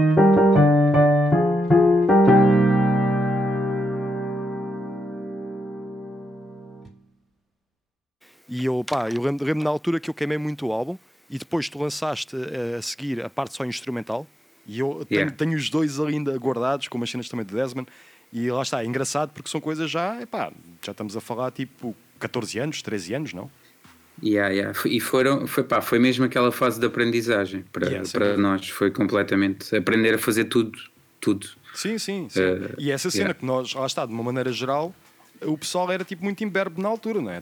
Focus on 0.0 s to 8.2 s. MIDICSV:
0, 0, Header, 1, 2, 480
1, 0, Start_track
1, 0, Key_signature, -3, "minor"
1, 0, Tempo, 383877
1, 927, Time_signature, 4, 2, 24, 8
1, 10258, End_track
2, 0, Start_track
2, 0, Title_t, "Grand piano"
2, 0, Program_c, 0, 0
2, 209, Note_on_c, 0, 55, 73
2, 215, Note_on_c, 0, 67, 76
2, 219, Note_on_c, 0, 70, 76
2, 405, Note_off_c, 0, 55, 0
2, 409, Note_off_c, 0, 67, 0
2, 411, Note_off_c, 0, 70, 0
2, 455, Note_on_c, 0, 55, 76
2, 457, Note_on_c, 0, 67, 74
2, 463, Note_on_c, 0, 70, 72
2, 649, Note_off_c, 0, 55, 0
2, 650, Note_off_c, 0, 67, 0
2, 653, Note_off_c, 0, 70, 0
2, 690, Note_on_c, 0, 50, 89
2, 696, Note_on_c, 0, 62, 89
2, 697, Note_on_c, 0, 74, 91
2, 1082, Note_off_c, 0, 50, 0
2, 1086, Note_off_c, 0, 62, 0
2, 1086, Note_off_c, 0, 74, 0
2, 1171, Note_on_c, 0, 50, 90
2, 1175, Note_on_c, 0, 62, 89
2, 1178, Note_on_c, 0, 74, 92
2, 1563, Note_off_c, 0, 50, 0
2, 1565, Note_off_c, 0, 62, 0
2, 1567, Note_off_c, 0, 74, 0
2, 1648, Note_on_c, 0, 53, 75
2, 1651, Note_on_c, 0, 65, 78
2, 1654, Note_on_c, 0, 68, 73
2, 2041, Note_off_c, 0, 53, 0
2, 2043, Note_off_c, 0, 65, 0
2, 2045, Note_off_c, 0, 68, 0
2, 2126, Note_on_c, 0, 53, 78
2, 2131, Note_on_c, 0, 65, 74
2, 2134, Note_on_c, 0, 68, 78
2, 2520, Note_off_c, 0, 53, 0
2, 2523, Note_off_c, 0, 65, 0
2, 2524, Note_off_c, 0, 68, 0
2, 2607, Note_on_c, 0, 55, 72
2, 2612, Note_on_c, 0, 67, 76
2, 2615, Note_on_c, 0, 70, 77
2, 2804, Note_off_c, 0, 55, 0
2, 2806, Note_off_c, 0, 67, 0
2, 2808, Note_off_c, 0, 70, 0
2, 2840, Note_on_c, 0, 48, 89
2, 2845, Note_on_c, 0, 55, 84
2, 2848, Note_on_c, 0, 58, 86
2, 2851, Note_on_c, 0, 60, 81
2, 2852, Note_on_c, 0, 63, 79
2, 2854, Note_on_c, 0, 67, 101
2, 8510, Note_off_c, 0, 48, 0
2, 8512, Note_off_c, 0, 55, 0
2, 8514, Note_off_c, 0, 58, 0
2, 8515, Note_off_c, 0, 60, 0
2, 8516, Note_off_c, 0, 63, 0
2, 8517, Note_off_c, 0, 67, 0
2, 10258, End_track
0, 0, End_of_file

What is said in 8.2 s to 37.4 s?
e eu, pá, eu lembro, lembro na altura que eu queimei muito o álbum e depois tu lançaste eh, a seguir a parte só instrumental e eu tenho, Yeah. tenho os dois ainda guardados, com as cenas também do Desmond. E lá está, é engraçado porque são coisas já, epá, já estamos a falar tipo 14 anos, 13 anos, não? Yeah, yeah. E foram, foi, pá, foi mesmo aquela fase de aprendizagem para, Yeah, para nós. Foi completamente aprender a fazer tudo. Tudo. Sim, sim, sim. Eh, e essa cena yeah. que nós, lá está, de uma maneira geral, o pessoal era tipo muito imberbe na altura, não é?